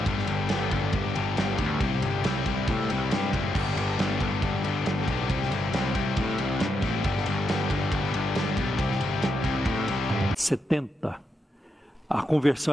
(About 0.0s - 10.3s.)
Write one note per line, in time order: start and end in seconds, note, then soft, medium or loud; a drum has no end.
0.05 0.27 G1 loud
0.05 0.49 G2 loud
0.05 0.50 D3 loud
0.05 0.30 G3 loud
0.05 0.28 B3 loud
0.05 0.27 D4 loud
0.05 0.27 G4 loud
0.05 kick loud
0.05 ride loud
0.18 snare soft
0.27 0.49 G1 medium
0.27 0.48 G3 medium
0.27 0.49 B3 medium
0.27 0.50 D4 medium
0.27 0.52 G4 medium
0.27 ride medium
0.49 0.71 G1 loud
0.49 0.72 G3 medium
0.49 0.71 B3 medium
0.49 0.70 D4 loud
0.49 0.71 G4 medium
0.49 snare loud
0.49 ride loud
0.71 0.93 G1 loud
0.71 1.16 G2 medium
0.71 1.17 D3 medium
0.71 0.92 G3 medium
0.71 0.93 B3 medium
0.71 0.93 D4 loud
0.71 0.95 G4 medium
0.71 kick medium
0.71 ride medium
0.92 1.15 G1 medium
0.92 1.16 G3 medium
0.92 1.15 B3 medium
0.92 1.15 D4 medium
0.92 1.14 G4 medium
0.92 kick loud
0.92 ride loud
1.15 1.37 G1 loud
1.15 1.60 G2 medium
1.15 1.60 D3 medium
1.15 1.36 G3 medium
1.15 1.36 B3 medium
1.15 1.37 D4 loud
1.15 1.39 G4 loud
1.15 ride medium
1.37 1.58 G1 medium
1.37 1.61 G3 medium
1.37 1.59 B3 medium
1.37 1.58 D4 medium
1.37 1.58 G4 medium
1.37 snare loud
1.37 ride loud
1.58 1.80 D2 medium
1.58 1.81 G3 medium
1.58 1.81 B3 medium
1.58 1.80 D4 medium
1.58 1.83 G4 medium
1.58 kick medium
1.58 ride medium
1.80 2.02 C2 medium
1.80 2.24 C3 loud
1.80 2.24 G3 loud
1.80 2.04 C4 loud
1.80 2.03 E4 loud
1.80 2.02 G4 loud
1.80 kick loud
1.80 ride loud
2.02 2.24 G1 medium
2.02 2.24 C4 medium
2.02 2.25 E4 medium
2.02 2.27 G4 medium
2.02 ride medium
2.24 2.46 C2 medium
2.24 2.48 G3 medium
2.24 2.47 C4 medium
2.24 2.46 E4 medium
2.24 2.46 G4 medium
2.24 snare loud
2.24 ride loud
2.46 2.68 C2 medium
2.46 2.92 C3 medium
2.46 2.67 G3 medium
2.46 2.67 C4 medium
2.46 2.69 E4 medium
2.46 2.70 G4 medium
2.46 kick medium
2.46 ride medium
2.68 2.89 A2 medium
2.68 2.91 G3 medium
2.68 2.90 C4 medium
2.68 2.89 E4 medium
2.68 2.89 G4 medium
2.68 kick loud
2.68 ride loud
2.89 3.11 C2 medium
2.89 3.35 C3 medium
2.89 3.11 G3 medium
2.89 3.11 C4 medium
2.89 3.12 E4 medium
2.89 3.14 G4 medium
2.89 ride medium
3.11 3.33 G2 medium
3.11 3.54 G3 medium
3.11 3.35 C4 medium
3.11 3.34 E4 medium
3.11 3.32 G4 medium
3.11 snare loud
3.11 ride loud
3.33 3.55 F#1 medium
3.33 3.55 C4 medium
3.33 3.55 E4 medium
3.33 3.57 G4 medium
3.33 kick medium
3.33 ride medium
3.54 3.76 G1 loud
3.54 3.98 G2 loud
3.54 3.99 D3 loud
3.54 3.79 G3 loud
3.54 3.77 B3 loud
3.54 3.76 D4 loud
3.54 3.76 G4 medium
3.54 kick loud
3.54 crash loud
3.76 3.98 G1 medium
3.76 3.97 G3 medium
3.76 3.98 B3 medium
3.76 3.99 D4 medium
3.76 4.00 G4 medium
3.76 ride medium
3.98 4.20 G1 medium
3.98 4.21 G3 medium
3.98 4.21 B3 medium
3.98 4.20 D4 medium
3.98 4.19 G4 medium
3.98 snare loud
3.98 ride loud
4.20 4.42 G1 medium
4.20 4.66 G2 medium
4.20 4.65 D3 medium
4.20 4.40 G3 medium
4.20 4.41 B3 medium
4.20 4.42 D4 medium
4.20 4.44 G4 medium
4.20 kick medium
4.20 ride medium
4.41 4.63 G1 loud
4.41 4.66 G3 medium
4.41 4.64 B3 medium
4.41 4.64 D4 medium
4.41 4.64 G4 medium
4.41 kick loud
4.41 ride loud
4.64 4.85 G1 medium
4.64 5.10 G2 medium
4.64 5.09 D3 medium
4.64 4.85 G3 medium
4.64 4.85 B3 loud
4.64 4.86 D4 medium
4.64 4.88 G4 loud
4.64 ride medium
4.86 5.07 G1 medium
4.86 5.09 G3 medium
4.86 5.08 B3 medium
4.86 5.07 D4 medium
4.86 5.06 G4 medium
4.86 snare loud
4.86 ride loud
5.07 5.30 B1 medium
5.07 5.29 G3 medium
5.07 5.29 B3 medium
5.07 5.29 D4 medium
5.07 5.31 G4 medium
5.07 kick medium
5.07 ride medium
5.29 5.51 C2 loud
5.29 5.73 C3 loud
5.29 5.72 G3 loud
5.29 5.53 C4 loud
5.29 5.51 E4 loud
5.29 5.51 G4 loud
5.29 kick loud
5.29 ride loud
5.42 snare soft
5.51 5.73 G1 medium
5.51 5.73 C4 medium
5.51 5.74 E4 medium
5.51 5.75 G4 medium
5.51 ride medium
5.73 5.95 C2 loud
5.73 5.97 G3 medium
5.73 5.95 C4 medium
5.73 5.94 E4 medium
5.73 5.94 G4 medium
5.73 snare loud
5.73 ride loud
5.95 6.17 C2 medium
5.95 6.40 C3 medium
5.95 6.17 G3 medium
5.95 6.17 C4 medium
5.95 6.18 E4 medium
5.95 6.20 G4 medium
5.95 kick medium
5.95 ride medium
6.17 6.38 A2 medium
6.17 6.41 G3 medium
6.17 6.39 C4 medium
6.17 6.39 E4 medium
6.17 6.39 G4 medium
6.17 kick loud
6.17 ride loud
6.38 6.60 C2 medium
6.38 6.84 C3 medium
6.38 6.60 G3 medium
6.38 6.60 C4 medium
6.38 6.61 E4 medium
6.38 6.63 G4 loud
6.38 ride medium
6.60 6.82 G2 medium
6.60 7.04 G3 medium
6.60 6.83 C4 medium
6.60 6.82 E4 medium
6.60 6.81 G4 medium
6.60 snare loud
6.60 ride loud
6.81 7.04 A1 medium
6.81 7.04 C4 medium
6.81 7.03 E4 medium
6.81 7.06 G4 medium
6.81 kick medium
6.81 ride medium
7.03 7.26 G1 loud
7.03 7.48 G2 loud
7.03 7.48 D3 medium
7.03 7.28 G3 loud
7.03 7.27 B3 loud
7.03 7.26 D4 loud
7.03 7.26 G4 loud
7.03 kick loud
7.03 ride loud
7.17 snare soft
7.26 7.48 G1 medium
7.26 7.47 G3 medium
7.26 7.48 B3 medium
7.26 7.49 D4 medium
7.26 7.50 G4 medium
7.26 ride medium
7.48 7.70 G1 medium
7.48 7.71 G3 medium
7.48 7.70 B3 medium
7.48 7.70 D4 medium
7.48 7.70 G4 medium
7.48 snare loud
7.48 ride loud
7.70 7.91 G1 medium
7.70 8.15 G2 medium
7.70 8.15 D3 medium
7.70 7.92 G3 medium
7.70 7.92 B3 medium
7.70 7.93 D4 medium
7.70 7.95 G4 loud
7.70 kick medium
7.70 ride medium
7.92 8.13 G1 loud
7.92 8.15 G3 medium
7.92 8.14 B3 medium
7.92 8.13 D4 medium
7.92 8.13 G4 medium
7.92 kick loud
7.92 ride loud
8.14 8.35 G1 medium
8.14 8.59 G2 medium
8.14 8.59 D3 medium
8.14 8.35 G3 medium
8.14 8.35 B3 medium
8.14 8.36 D4 medium
8.14 8.37 G4 medium
8.14 ride medium
8.35 8.57 G1 medium
8.35 8.59 G3 medium
8.35 8.57 B3 medium
8.35 8.56 D4 medium
8.35 8.56 G4 medium
8.35 snare loud
8.35 ride loud
8.56 8.79 B1 medium
8.56 8.79 G3 medium
8.56 8.78 B3 medium
8.56 8.78 D4 medium
8.56 8.81 G4 medium
8.56 kick medium
8.56 ride medium
8.78 8.99 C2 medium
8.78 9.22 C3 loud
8.78 9.21 G3 loud
8.78 9.03 C4 loud
8.78 9.01 E4 loud
8.78 9.00 G4 loud
8.78 kick loud
8.78 ride loud
8.92 snare soft
9.00 9.21 G1 loud
9.00 9.23 E4 medium
9.00 9.24 G4 medium
9.00 ride medium
9.04 9.22 C4 medium
9.22 9.44 C2 medium
9.22 9.45 G3 medium
9.22 9.44 C4 medium
9.22 9.43 E4 medium
9.22 9.42 G4 medium
9.22 snare loud
9.22 ride loud
9.43 9.65 C2 medium
9.43 9.89 C3 medium
9.43 9.65 G3 medium
9.43 9.66 C4 medium
9.43 9.67 E4 medium
9.43 9.68 G4 medium
9.43 kick medium
9.43 ride medium
9.66 9.87 A2 medium
9.66 9.88 G3 medium
9.66 9.88 C4 medium
9.66 9.87 E4 medium
9.66 9.86 G4 medium
9.66 kick loud
9.66 ride loud
9.88 10.09 C2 medium
9.88 10.33 C3 medium
9.88 10.09 G3 medium
9.88 10.10 C4 medium
9.88 10.11 E4 medium
9.88 10.12 G4 loud
9.88 ride medium
10.10 10.31 G2 medium
10.10 10.35 G3 medium
10.10 10.33 C4 medium
10.10 10.32 E4 medium
10.10 10.30 G4 medium
10.10 high tom medium
10.21 mid tom medium
10.31 10.35 G4 medium
10.31 mid tom loud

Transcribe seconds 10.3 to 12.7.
de 70, a conversão